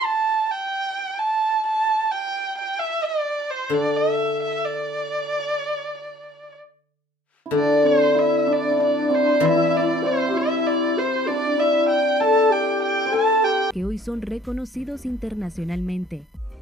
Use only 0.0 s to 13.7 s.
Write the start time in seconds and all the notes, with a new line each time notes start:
0.04 A5
0.51 G5
1.19 A5
1.66 A5
2.11 G5
2.58 G5
2.79 E5
3.05 D5
3.50 C5
3.70 D3
3.74 D5
3.97 E5
4.42 E5
4.65 D5
7.46 E4
7.51 D3 D4 D5
7.84 C4 C5
8.15 E4 E5
8.47 D4
8.53 D5
8.71 E4
8.79 D4
8.83 D5
9.10 C4
9.14 C5
9.40 E3 E4
9.45 E5
9.49 E4
9.56 E4
9.64 E4
9.71 E4
9.77 E4 D5
9.85 E4
9.93 E4
10.03 C4 C5
10.28 G4
10.34 E4 E5
10.67 D5
10.98 C5
11.27 D4 D5
11.58 E4 E5
11.89 G5
12.20 A4 A5
12.50 G4 G5
12.83 G5
13.06 C5
13.11 A4 A5
13.44 G4 G5